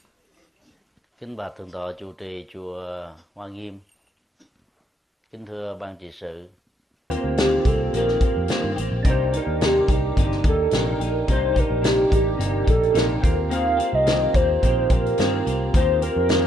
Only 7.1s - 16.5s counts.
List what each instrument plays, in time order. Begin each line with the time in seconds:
Already playing: tonewheel organ A#3 C4 F4 G4
7.10 clean electric guitar A#3 C4 G4, soft synth lead A#4, closed hi-hat
7.24 picked electric bass D2
7.37 clean electric guitar D#3 A#3 C4 G4, soft synth lead G4, snare, closed hi-hat
7.65 picked electric bass C2, clean electric guitar C4 G4, soft synth lead A4, kick, closed hi-hat
7.69 clean electric guitar A#3
7.93 picked electric bass A#1, clean electric guitar D#3 A#3 C4 G4, soft synth lead A#4, closed hi-hat
8.08 snare
8.21 clean electric guitar C4 G4, muted picked electric bass stroke, kick, closed hi-hat
8.25 clean electric guitar A#3
8.37 picked electric bass F2
8.48 clean electric guitar D#3 A#3 C4 G4, snare, closed hi-hat
8.64 picked electric bass G2
8.76 picked electric bass A1, clean electric guitar A#3 C4 G4, closed hi-hat
8.92 picked electric bass A#1
9.03 picked electric bass C2, clean electric guitar C3 A#3, tonewheel organ D4 D#4 G4, kick, closed hi-hat
9.07 clean electric guitar D#4 G4, tonewheel organ A#4, soft synth lead C5
9.33 clean electric guitar A#3 D#4 G4, soft synth lead A#4, closed hi-hat
9.47 picked electric bass D#2
9.61 clean electric guitar C3 A#3 D#4 G4, snare, closed hi-hat
9.65 soft synth lead G4
9.88 picked electric bass C2, clean electric guitar A#3 D#4 G4, soft synth lead G4, kick, closed hi-hat
10.16 picked electric bass G1, clean electric guitar C3 A#3 D#4 G4, kick, closed hi-hat
10.21 soft synth lead G4
10.32 snare
10.44 picked electric bass D#2, clean electric guitar A#3 D#4 G4, soft synth lead A4, kick, closed hi-hat
10.71 picked electric bass A#1, clean electric guitar C3 A#3 D#4, snare, closed hi-hat
10.75 clean electric guitar G4, soft synth lead A#4
11.00 picked electric bass A#1, clean electric guitar A#3 D#4 G4, closed hi-hat
11.28 picked electric bass C2, clean electric guitar C3 A#3 D#4 G4, soft synth lead C5, kick, closed hi-hat
11.54 clean electric guitar A#3 D#4 G4, kick, closed hi-hat
11.59 soft synth lead A#4
11.70 picked electric bass A#1
11.81 clean electric guitar C3 A#3 D#4 G4, snare, closed hi-hat
11.87 soft synth lead G4
12.10 picked electric bass A1, clean electric guitar A#3 D#4 G4, kick, closed hi-hat
12.15 soft synth lead G4
12.37 picked electric bass G1, clean electric guitar C3 A#3 D#4 G4, closed hi-hat
12.42 soft synth lead G4
12.64 picked electric bass A#1, clean electric guitar A#3 D#4 G4, kick, closed hi-hat
12.69 soft synth lead A4
12.83 closed hi-hat
12.93 picked electric bass A#1, clean electric guitar C3 A#3 D#4 G4, soft synth lead A#4, closed hi-hat
12.97 snare
13.20 picked electric bass D#2, clean electric guitar A#3 C4 G4, tonewheel organ C4 F4, kick
13.25 tonewheel organ G4 A#4, closed hi-hat
13.49 clean electric guitar D#3 A#3 C4 G4, soft synth lead F5, closed hi-hat
13.77 clean electric guitar A#3 C4 G4, closed hi-hat
13.93 picked electric bass C2, soft synth lead D#5
14.05 clean electric guitar D#3 A#3 C4 G4, snare, closed hi-hat
14.34 picked electric bass D#2, clean electric guitar A#3 C4 G4, soft synth lead C5, kick, closed hi-hat
14.62 picked electric bass A#1, clean electric guitar D#3 A#3 C4 G4, kick, closed hi-hat
14.90 picked electric bass A#1, clean electric guitar C4 G4, soft synth lead A#4, kick, closed hi-hat
14.94 clean electric guitar A#3
15.06 closed hi-hat
15.18 picked electric bass G2, clean electric guitar D#3 A#3 C4 G4, snare, closed hi-hat
15.46 picked electric bass C2, clean electric guitar A#3 C4 G4, closed hi-hat
15.74 picked electric bass D#2, clean electric guitar D#3 A#3 C4 G4, soft synth lead C5, kick, closed hi-hat
16.02 clean electric guitar A#3 C4 G4, soft synth lead A#4, closed hi-hat
16.16 picked electric bass F2
16.28 clean electric guitar D#3 A#3 C4 G4, snare, closed hi-hat